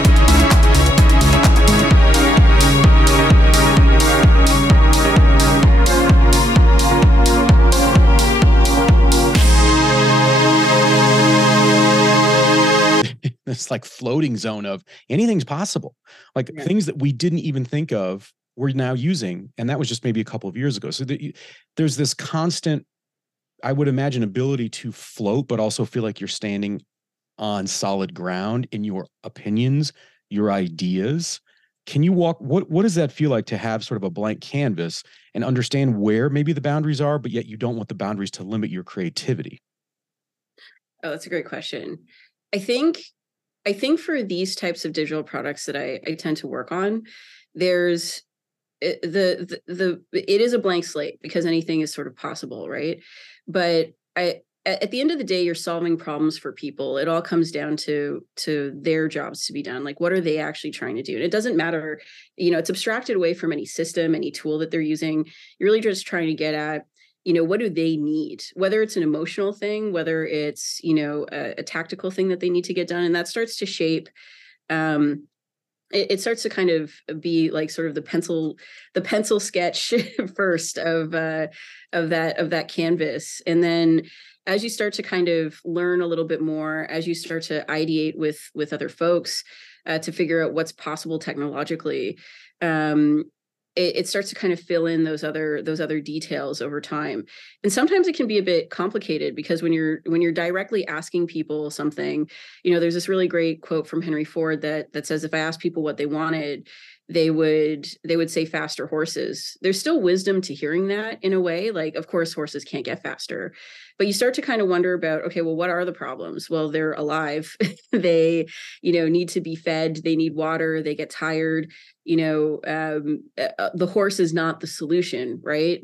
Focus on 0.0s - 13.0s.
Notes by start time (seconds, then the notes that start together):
Already playing: C#3 E3 C#5
0.05 C#4 D#4 E4 G#4 D#5, kick, closed hi-hat
0.16 closed hi-hat
0.28 C#2 C#4 D#4 E4 G#4 E5, open hi-hat
0.40 closed hi-hat
0.51 kick, clap, closed hi-hat
0.63 C#4 D#4 E4 G#4 D#5, closed hi-hat
0.75 C#2, open hi-hat
0.86 closed hi-hat
0.98 C#4 D#4 E4 G#4 D#5, kick, closed hi-hat
1.09 closed hi-hat
1.21 C#2, open hi-hat
1.33 C#4 D#4 E4 G#4 E5, closed hi-hat
1.44 kick, clap, closed hi-hat
1.56 C#4 D#4 E4 G#4 C#5, clap, closed hi-hat
1.68 G#1, open hi-hat
1.79 closed hi-hat
1.91 G3 C#4 D#4 G4 A#4 D#5, kick
2.14 C#4 D#4 G4 A#4 F5, open hi-hat
2.37 kick
2.49 C#4 D#4 G4 A#4 D#5
2.61 open hi-hat
2.84 C#4 D#4 G4 A#4 D#5, kick
3.07 open hi-hat
3.19 C#4 D#4 G4 A#4 D#5
3.30 kick
3.54 C#4 D#4 G4 A#4 D#5, open hi-hat
3.77 C#4 D#4 G4 A#4 D#5, kick
4.00 C#4 D#4 G4 A#4 F5, open hi-hat
4.23 kick
4.35 C#4 D#4 G4 A#4 D#5
4.47 open hi-hat
4.70 C#4 D#4 G4 A#4 D#5, kick
4.93 open hi-hat
5.05 C#4 D#4 G4 A#4 D#5
5.16 kick
5.40 C#4 D#4 G4 A#4 D#5, open hi-hat
5.63 A#3 C#4 F4 A#4, kick
5.86 C#4 F4 C5, open hi-hat
6.09 kick
6.21 C#4 F4 A#4
6.33 open hi-hat
6.56 C#4 F4 A#4, kick
6.79 open hi-hat
6.91 C#4 F4 A#4
7.02 kick
7.26 C#4 F4 A#4, open hi-hat
7.49 C#4 F4 G4 A#4, kick
7.72 C#4 F4 C5, open hi-hat
7.95 kick
8.07 C#4 F4 A#4
8.19 open hi-hat
8.42 C#4 F4 A#4, kick
8.65 open hi-hat
8.77 C#4 F4 A#4
8.88 kick
9.12 C#4 F4 A#4, open hi-hat
9.35 C3 G#3 D#4 G#4 C5, kick, snare, crash